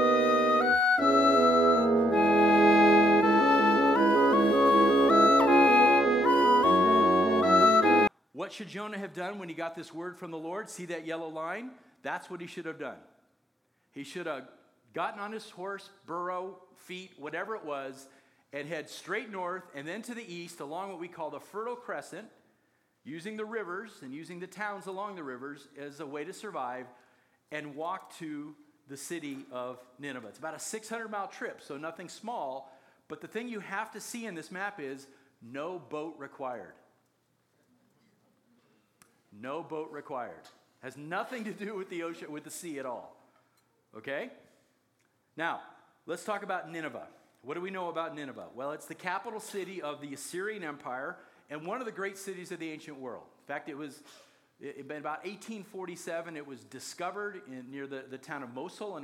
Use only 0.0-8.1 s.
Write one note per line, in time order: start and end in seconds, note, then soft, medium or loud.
0.00 0.72 D#2 soft
0.00 0.69 B3 medium
0.00 0.71 B4 medium
0.00 0.62 D#5 medium
0.00 0.63 D#6 medium
0.61 1.01 F#5 medium
0.61 0.99 F#6 medium
0.98 3.18 E2 medium
0.98 1.38 C#4 medium
0.98 2.14 G#4 medium
0.98 1.86 E5 medium
0.98 1.84 E6 medium
1.36 1.77 B3 medium
1.76 2.11 A#3 medium
2.11 3.20 G#3 medium
2.11 3.21 E4 medium
2.11 3.18 G#4 medium
2.11 3.23 G#5 medium
3.21 6.60 C#2 medium
3.21 3.43 G#3 medium
3.21 3.42 E4 medium
3.21 3.98 A4 medium
3.21 3.97 A5 medium
3.40 3.62 C#4 medium
3.40 3.61 G#4 medium
3.59 3.80 G#3 soft
3.59 3.79 E4 soft
3.78 3.96 C#4 soft
3.78 3.96 G#4 soft
3.96 4.17 G#3 medium
3.96 4.17 E4 medium
3.96 4.35 B4 medium
3.96 4.34 B5 medium
4.15 4.35 C#4 medium
4.15 4.35 G#4 medium
4.33 4.55 G#3 medium
4.33 4.53 E4 medium
4.33 5.11 C#5 medium
4.33 5.11 C#6 medium
4.52 4.71 C#4 medium
4.52 4.70 G#4 medium
4.71 4.92 G#3 medium
4.71 4.91 E4 medium
4.89 5.11 C#4 medium
4.89 5.10 G#4 medium
5.08 5.30 G#3 medium
5.08 5.28 E4 medium
5.08 5.47 E5 medium
5.08 5.42 E6 loud
5.27 5.48 C#4 medium
5.27 5.46 G#4 medium
5.40 5.49 A5 medium
5.47 5.70 C#4 medium
5.47 5.69 F4 medium
5.47 6.27 G#4 medium
5.47 5.99 G#5 loud
5.67 5.89 B3 medium
5.67 5.87 G#4 medium
5.85 6.08 C#4 medium
5.85 6.06 F4 soft
6.05 6.25 B3 medium
6.05 6.23 G#4 medium
6.24 6.47 C#4 medium
6.24 6.45 F4 medium
6.24 6.65 B4 medium
6.24 6.65 B5 medium
6.44 6.64 B3 soft
6.44 6.63 G#4 medium
6.64 7.65 F#2 medium
6.64 6.86 F#3 medium
6.64 6.84 E4 medium
6.64 7.42 C#5 medium
6.64 7.44 C#6 medium
6.83 7.06 A3 medium
6.83 7.03 F#4 medium
7.02 7.25 F#3 medium
7.02 7.24 E4 medium
7.23 7.43 A3 medium
7.23 7.42 F#4 soft
7.43 7.65 F#3 medium
7.43 7.63 E4 soft
7.43 7.82 E5 medium
7.43 7.83 E6 medium
7.62 7.82 A3 medium
7.62 7.82 F#4 medium
7.82 8.07 G#2 medium
7.82 8.05 B3 medium
7.82 8.05 E4 medium
7.82 8.07 G#4 medium
7.82 8.07 G#5 medium
8.03 8.07 G#3 medium
8.03 8.07 G#4 medium